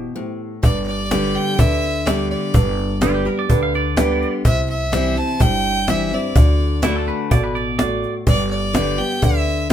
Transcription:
Already playing: B2 G4
0.15 A2 E4 G4 C5
0.63 G1 G2 D4 G4 B4 D5, cajon bass
0.87 D5, cajon slap
1.11 D3 G3 B3 D4 G4 B4, cajon slap
1.35 G5, cajon slap
1.58 D2 D3 D4 G4 B4 E5, cajon bass
1.83 cajon slap
2.06 D3 G3 B3 D4 G4 A4 D5, cajon slap
2.30 D5, cajon slap
2.54 G1 G2 D4 G4 B4, cajon bass
2.78 cajon slap
3.01 D3 G3 B3 D4 F4 G4 B4, cajon slap
3.14 G4
3.25 B3 G4 A#4, cajon slap
3.39 D5
3.49 D2 D3 D4 G4 B4, cajon bass
3.63 F5
3.74 D5, cajon slap
3.96 D3 G3 B3 D4 G4 B4, cajon slap
4.21 cajon slap
4.45 C2 C3 E4 G4 C5 E5, cajon bass
4.69 E5, cajon slap
4.92 E3 G3 C4 E4 G4 C5, cajon slap
5.16 C4 E4 A5, cajon slap
5.40 G1 G2 E4 G4 C5 G5, cajon bass
5.65 cajon slap
5.87 E3 G3 C4 E4 G4 C5 E5, cajon slap
6.11 C4 E4 D5, cajon slap
6.35 D2 D3 F#4 A4 D5, cajon bass
6.59 cajon slap
6.82 D3 A3 D4 E4 F#4 A4 D5, cajon slap
6.96 A4
7.07 B4, cajon slap
7.31 A1 B2 F#4 A4 D5, cajon bass
7.44 B4
7.55 D5, cajon slap
7.79 A2 F#4 A4 D5, cajon slap
8.03 cajon slap
8.26 G1 G2 G4 B4 D5, cajon bass
8.50 D5, cajon slap
8.73 D3 G3 B3 G4 B4 D5, cajon slap
8.98 B3 G4 G5, cajon slap
9.22 D2 D3 G4 B4 D5 E5, cajon bass
9.47 cajon slap
9.69 D3

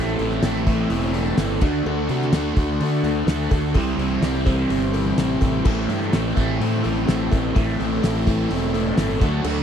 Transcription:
Already playing: A1 A2 E3 A3 C4 G4 A4 E5
0.00 E4
0.18 A1 A3 C4 E4, open hi-hat
0.31 snare
0.42 A1 A2 E3 A3 C4 E4, snare, open hi-hat, cowbell
0.67 A2 E3 A3 C4 E4, kick, open hi-hat, cowbell
0.90 E1 E3 A3 C4 E4, open hi-hat
1.14 A2 E3 A3 C4 E4, open hi-hat, cowbell
1.38 G1 A2 E3 A3 C4 E4, snare, open hi-hat, cowbell
1.61 D2 D3 A3 D4 F#4 A4 F#5, kick, cowbell, crash
1.86 D2 D3 A3 D4 F#4, cowbell
2.09 C3 A3 D4 F#4, open hi-hat
2.22 snare
2.32 D2 D3 A3 D4, snare, open hi-hat, cowbell
2.36 F#4
2.57 D2 A3 D4 F#4, kick, open hi-hat, cowbell
2.80 D3 A3 D4 F#4, open hi-hat
3.03 D2 D3 A3 D4 F#4, open hi-hat, cowbell
3.27 D2 D3 A3 D4 F#4, snare, open hi-hat, cowbell
3.50 D2 A3 D4 F#4, kick, open hi-hat, cowbell
3.74 C2 C3 E3 G3 C4 E4 G4 C5 G5, kick, open hi-hat, cowbell
3.98 C2 C4 E4, open hi-hat
4.02 G3
4.22 C2 C3 E3 G3 C4 E4, snare, open hi-hat, cowbell
4.45 C3 G3 C4 E4, kick, open hi-hat, cowbell
4.69 G1 E3 G3 C4 E4, open hi-hat
4.94 C3 E3 G3 C4 E4, open hi-hat, cowbell
5.17 A1 C3 E3 G3 C4 E4, snare, open hi-hat, cowbell
5.41 A1 G3 C4 E4, kick, open hi-hat, cowbell
5.65 A1 A2 E3 A3 C4 E4 A4 C5 G5, kick, crash, cowbell
5.88 G2 A3 C4 E4, open hi-hat
6.02 snare
6.12 A1 A2 E3 A3 C4 E4, snare, open hi-hat, cowbell
6.37 A1 A2 E3 A3 C4 E4, kick, open hi-hat, cowbell
6.59 A2 E3 A3 C4 E4, open hi-hat
6.83 A1 A2 E3 A3 C4 E4, open hi-hat, cowbell
7.06 A1 A2 E3 A3 C4 E4, snare, open hi-hat, cowbell
7.30 A1 A3 C4 E4, kick, open hi-hat, cowbell
7.53 A1 A2 E3 A3 C4 E4, kick, open hi-hat, cowbell
7.79 A1 A3 C4 E4, open hi-hat
8.02 A1 A2 E3 A3 C4 E4, snare, open hi-hat, cowbell
8.26 A2 E3 A3 C4 E4, kick, open hi-hat, cowbell
8.49 E1 E3 A3 C4 E4, open hi-hat
8.73 A2 E3 A3 C4 E4, open hi-hat, cowbell
8.97 G1 A2 E3 A3 C4 E4, snare, open hi-hat, cowbell
9.20 D2 D3 F#3 A3 D4 F#4 A4 F#5, kick, open hi-hat, cowbell
9.24 D3
9.44 D2 D3 F#3 A3 D4 F#4, cowbell, crash

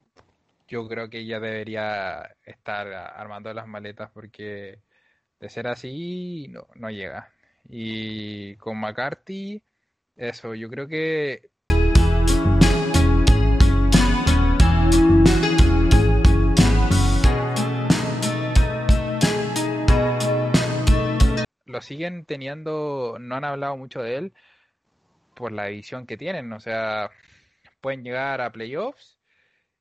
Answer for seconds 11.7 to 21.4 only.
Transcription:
Already playing: D#1 A3 E4 G#4 C#5
11.95 E1 E3, kick, closed hi-hat
12.28 C#4, closed hi-hat
12.45 F#1
12.61 G#4, snare, closed hi-hat
12.94 E1 C#4, closed hi-hat
13.27 G#1 G#4, kick, closed hi-hat
13.61 F#1 C#4, kick, closed hi-hat
13.93 B3, snare, closed hi-hat
14.26 D#1 C#4, closed hi-hat
14.60 E1 E3, kick, closed hi-hat
14.92 C#4, closed hi-hat
15.09 F#1
15.26 F#4, snare, closed hi-hat
15.43 G#4
15.58 E1 C#4, kick, closed hi-hat
15.91 G#1 G#4, kick, closed hi-hat
16.25 F#1 C#4, kick, closed hi-hat
16.57 G#1 B3, snare, closed hi-hat
16.91 F#1 C#4, open hi-hat
17.24 B2 G#4, kick, closed hi-hat
17.56 A3, closed hi-hat
17.90 D#4, snare, closed hi-hat
18.23 A3, closed hi-hat
18.56 D#4, kick, closed hi-hat
18.89 A3, kick, closed hi-hat
19.21 G#4, snare, closed hi-hat
19.56 D#4, closed hi-hat
19.88 B2 G#4, kick, closed hi-hat
20.20 A3, closed hi-hat
20.54 D#4, snare, closed hi-hat
20.87 A3, kick, closed hi-hat
21.20 C#4, kick, closed hi-hat
21.37 D#4

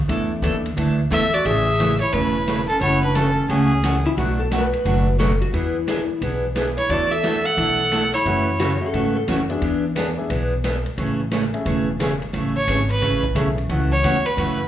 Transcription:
0.08 E2 E3 A3 B3 D4 E4 A4, ride
0.42 D#2 E3 A3 B3 D4 E4 A4, hi-hat pedal, ride
0.66 ride
0.77 D2 E3 A3 D4 E4 A4, ride
1.10 E2 E3 A3 D4 E4 A4 E5, hi-hat pedal, ride
1.33 F#4 D5, muted upright bass stroke, ride
1.45 A1 C#3 E3 A3 C#4 G#4 E5, ride
1.80 C#3 E3 A3 C#4 G#4, snare, hi-hat pedal, ride
2.01 E4 C#5, ride
2.13 E1 C#3 E3 A3 C#4 E4 G#4 B4, ride
2.47 C#3 E3 A3 C#4 G#4, snare, hi-hat pedal, ride
2.69 C#4 A4, ride
2.81 F#1 C#3 E3 A3 C#4 E4 F#4 C#5, ride
3.03 D4 B4
3.15 C#3 E3 A3 C#4 F#4 A4, snare, hi-hat pedal, ride
3.49 C#2 C#3 E3 A3 C#4 F#4 G#4, ride
3.83 C#3 E3 A3 C#4 F#4, snare, hi-hat pedal, ride
4.06 E4, ride
4.17 B1 B2 F#3 A3 D4 F#4, ride
4.39 A4
4.51 B2 F#3 A3 D4 F#4 B4, snare, hi-hat pedal, ride
4.73 ride
4.85 F#1 B2 F#3 A3 D4 F#4, ride
5.19 B2 F#3 A3 D4 F#4 A4, snare, hi-hat pedal, ride
5.42 F#4, ride
5.53 E2 E3 B3 D4 E4 G#4, ride
5.87 E3 B3 D4 G#4, snare, hi-hat pedal, ride
6.21 B1 E3 B3 D4 G#4, ride
6.55 E3 B3 D4 G#4, snare, hi-hat pedal, ride
6.78 E4 C#5, ride
6.89 E2 E3 A3 D4 E4 F#4 A4 D5, ride
7.12 A4 E5
7.23 E3 A3 D4 E4 F#4 A4, snare, hi-hat pedal, ride
7.45 A4 F#5, ride
7.57 B1 E3 A3 D4 E4 A4, ride
7.91 E3 A3 D4 E4 A4, snare, hi-hat pedal, ride
8.13 E4 C#5, ride
8.25 F#2 C#3 E3 A3 C#4 E4 F#4, ride
8.59 C#3 E3 A3 C#4 F#4, snare, hi-hat pedal, ride
8.81 A3 C#4 E4 F#4 A4
8.93 G#2 C#3 E3 A3 C#4 F#4, ride
9.16 A4
9.28 F#2 C#3 E3 A3 C#4 F#4, snare, hi-hat pedal, ride
9.49 B3 D4 E4 G#4, ride
9.62 E2 E3 B3 D4 G#4, ride
9.96 E3 B3 D4 G#4, snare, hi-hat pedal, ride
10.17 B3 D4 E4 G#4
10.30 B1 E3 B3 D4 G#4, ride
10.64 E3 B3 D4 G#4, snare, hi-hat pedal, ride
10.86 ride
10.98 A1 C#3 E3 A3 C#4 G#4, ride
11.31 C#3 E3 A3 C#4 G#4, snare, hi-hat pedal, ride
11.53 A3 C#4 E4 G#4, ride
11.65 E1 C#3 E3 A3 C#4 G#4, ride
11.99 C#3 E3 A3 C#4 G#4, snare, hi-hat pedal, ride
12.22 ride
12.33 A1 C#3 E3 A3 C#4 G#4, ride
12.57 C#5
12.67 G#1 C#3 E3 A3 C#4 G#4, hi-hat pedal, ride
12.90 B4, ride
13.01 A1 C#3 E3 A3 C#4 G#4, ride
13.23 kick
13.35 B1 C#3 E3 A3 C#4 E4 G#4 A4, hi-hat pedal, ride
13.58 ride
13.69 C#2 C#3 E3 A3 C#4 F#4, ride
13.92 C#5
14.03 E2 C#3 E3 A3 C#4 F#4, hi-hat pedal, ride
14.26 B4, ride
14.37 F#2 C#3 E3 A3 C#4 F#4, ride

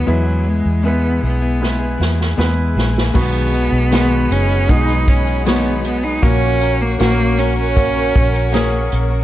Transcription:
Already playing: B3
0.06 E2 E3 F#3 G#3 B3 E4 G#4 B4
0.25 B3 E4 G#4
0.48 G#3
0.66 E2
0.83 E3 G#3 B3 E4 G#4 B4
1.21 B1 G#3 B3 E4 G#4
1.40 B3 E4 G#4
1.61 G#3 B3 E4 B4, snare
1.79 B3 E4 G#4
1.98 E2 G#3 B3 E4 G#4, snare
2.21 snare
2.36 E2 E3 G#3 B3 E4 G#4 B4, snare
2.75 A#1 G#3 B3 E4 G#4, snare
2.94 B3 E4 G#4, snare
3.14 B1 B2 D#3 F#3 G#3 B3 D#4 F#4 G#4 B4 D#5 F#5 B5, kick, crash, shaker
3.34 shaker
3.52 F#3 B3 D#4 G#4, closed hi-hat, shaker
3.72 B1, shaker
3.91 B2 D#3 F#3 G#3 B3 D#4 F#4 G#4 B4, snare, closed hi-hat, shaker
4.11 shaker
4.29 F#1 F#3 B3 C#4 D#4 G#4, closed hi-hat, shaker
4.49 F#3 B3 D#4 G#4, shaker
4.68 B1 G#3 B3 D#4 F#4 G#4, kick, closed hi-hat, shaker
4.87 F#3 B3 D#4 G#4, closed hi-hat, shaker
5.08 C#4, kick, closed hi-hat
5.25 F#3 B3 D#4 G#4, closed hi-hat, shaker
5.45 B2 D#3 F#3 G#3 B3 D#4 F#4 G#4 C#5, snare, closed hi-hat, shaker
5.65 shaker
5.82 F#3 B3 D#4 G#4, closed hi-hat, shaker
6.02 F#3 B3 D#4 G#4, shaker
6.22 A#1 A#2 A#3 C#4 F#4 A#4 C#5 C#6, kick, closed hi-hat, shaker
6.41 shaker
6.60 A#3 C#4 F#4 A#4, closed hi-hat, shaker
6.80 A#3, shaker
6.99 A#1 A#3 C#4 F#4 A#4, snare, closed hi-hat, shaker
7.18 shaker
7.36 A#3 C#4 F#4 A#4, closed hi-hat, shaker
7.56 C#4 F#4 A#4, shaker
7.76 A#3 C#4 F#4, kick, closed hi-hat, shaker
7.94 C#4 F#4 A#4, shaker
8.16 A#1, kick, closed hi-hat
8.33 C#4 F#4 A#4, closed hi-hat, shaker
8.52 A#3 C#4 F#4 G#4 A#4, snare, closed hi-hat, shaker
8.73 shaker
8.91 A#1 A#3 C#4 F#4 A#4, closed hi-hat, shaker
9.10 C#4 F#4 A#4, shaker

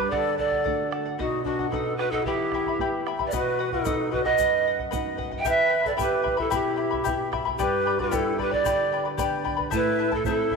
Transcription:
Already playing: G3 B3 D4 G4 B4
0.00 B4 D5 B5
0.10 D3 A4 D5 F#5, bombo low
0.38 A4 D5 F#5, bombo low
0.51 D5 F#5, bombo low
0.64 A3 D4 F#4 A4 D5 F#5, bombo low
0.91 A4 D5 F#5, bombo rim
1.05 D5 F#5
1.19 B2 D#4 F#4 B4 D#5 F#5, bombo low
1.44 D4 F#4 B4 D#5 F#5, bombo low
1.59 D#5 F#5, bombo low
1.69 B3 D#4 F#4 A4 B4 D#5, bombo low
1.74 F#5
1.97 F#4 B4 D#5 F#5, bombo rim
2.10 D#4 A4 D#5 F#5, bombo low
2.23 E3 E4 G4, bombo low
2.27 E4 E5 G5 B5
2.52 E4 E5 G5 B5, bombo rim, bombo low
2.66 E4 E5 B5, bombo low
2.79 B3 E4 G4 E5 G5 B5, bombo low
3.06 E4 E5 G5 B5, bombo rim
3.19 E4 E5 B5, bombo low
3.26 B4 D5
3.32 B2 F#4 B4 D#5 F#5, bombo low, shaker
3.59 B4 D#5 F#5
3.72 D#4 A4 D#5 F#5, bombo low
3.85 B3 D#4 F#4 B4 D#5 F#5, bombo low, shaker
4.11 F#4 B4 D#5 F#5, bombo low
4.24 B4 D#5 F#5, bombo low
4.38 F#2 B4 D#5 F#5, bombo low, shaker
4.66 B4 D#5 F#5
4.79 D#5 F#5, bombo low
4.91 B3 D#4 F#4 B4 D#5 F#5, bombo low, shaker
5.17 B4 D#5 F#5, bombo low
5.31 D#5 F#5, bombo low
5.38 E5 G5
5.44 E3 E4 G4 B4 E5 G5 B5, bombo low, shaker
5.69 E4 E5 G5 B5
5.84 E4 A4 D5 E5 B5, bombo low
5.97 B3 E4 G4 E5 G5 B5, bombo low, shaker
6.01 B4
6.22 E4 E5 G5 B5, bombo low
6.37 E4 A4 E5 B5, bombo low
6.50 B2 E4 G4 E5 G5 B5, bombo low, shaker
6.76 E4 E5 G5 B5
6.91 E4 E5 B5, bombo low
7.04 B3 E4 G4 E5 G5 B5, bombo low, shaker
7.32 E4 E5 G5 B5, bombo rim, bombo low
7.45 E4 E5 B5, bombo low
7.57 G2 G4 B4 D5 G5 B5, bombo low, shaker
7.86 B4 D5 G5 B5
7.99 E4 A4 B4 D5 B5, bombo low
8.11 B3 D4 G4 B4 D5 G5 B5, bombo low, shaker
8.38 G4 B4 D5 G5 B5, bombo low
8.51 G4 B4 D5 B5, bombo low
8.65 D3 G4 B4 D5 G5 B5, bombo low, shaker
8.92 B4 D5 G5 B5
9.05 B4 D5 B5
9.17 B3 D4 G4 B4 D5 G5 B5, bombo low, shaker
9.44 B4 D5 G5 B5, bombo low
9.57 B4 D5 B5, bombo low
9.70 A2 E4 A4 B4 C5 E5 A5, bombo low, shaker
9.98 E4 A4 E5 A5
10.11 E4 A4 A5, bombo low
10.25 A3 C4 E4 A4 C5 E5 A5, bombo low, shaker
10.51 E5, bombo low

